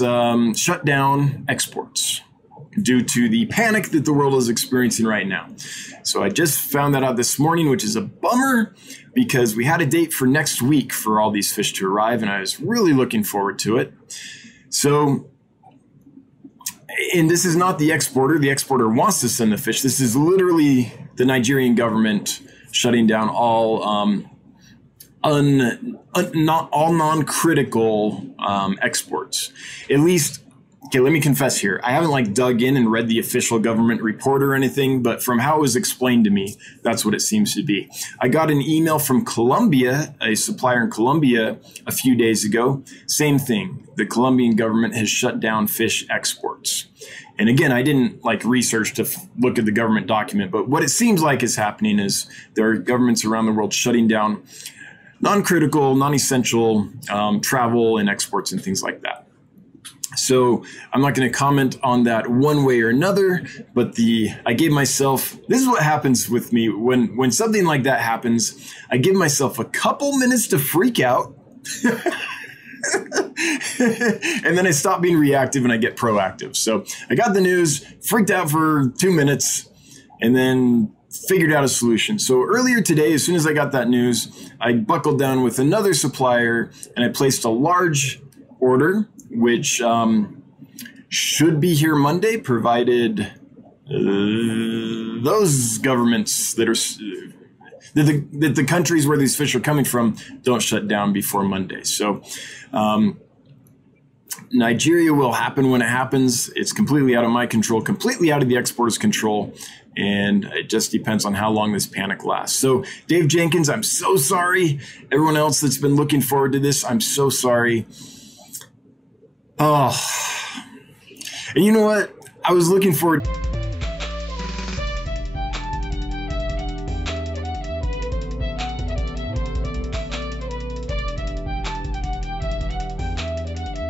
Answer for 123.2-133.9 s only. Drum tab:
HH |x-----x-----x-----x-----x-----x-----o-----------x-----x-----x-----x-----x-----x-----x-----------|x-----x-----x-----x-----x-----x-----------------x-----x-----x-----x-----x-----x-----x-----------|x-----x-----x-----x-----x-----x-----o-----------x-----x-----x-----x-----x-----x-----x-----------|x-----x-----x-----x-----x-----x-----------------x-----x-----x-----x-----x-----x-----x-----------|
CP |------------------------------------x-----------x-----------------------------------------------|------------------------------------------------x-----------------------------------------------|------------------------------------------------x-----------------------------------------------|------------------------------------------------x-----------------------------------------------|
SD |------------------------------------------------------------------------o--o--o--o--o--o--o--o--|------------------------------------------------------------------------------------------------|------------------------------------------------------------------------------------------------|------------------------------------------------------------------------------------------------|
BD |o-----------o-----o-----------------o-----------------------------------------------------------|o-----------------o-----------------o-----------------------o-----------o-----------------------|o-----------o-----------------------o-----------------------------------------------------------|o-----------------o-----------------o-----------------------o-----------o-----------------------|

HH |x-----x-----x-----x-----x-----x-----o-----------x-----x-----x-----x-----x-----x-----x---x---x---|x-----x-----x-----x-----x-----x-----------------x-----x-----x-----x-----x-----x-----x-----------|x-----x-----x-----x-----x-----x-----o-----------x-----x-----x-----x-----x-----x-----x-----------|
CP |------------------------------------x-----------x-----------------------------------------------|------------------------------------------------x-----------------------------------------------|------------------------------------------------x-----------------------------------------------|
SD |------------------------------------------------------------------------------------------------|------------------------------------------------------------------------------------------------|------------------------------------------------------------------------------------------------|
BD |o-----------o-----o-----------------o-----------------------------------------------------------|o-----------------o-----------------o-----------------------o-----------o-----------------------|o-----------o-----------------------o-----------------------------------------------------------|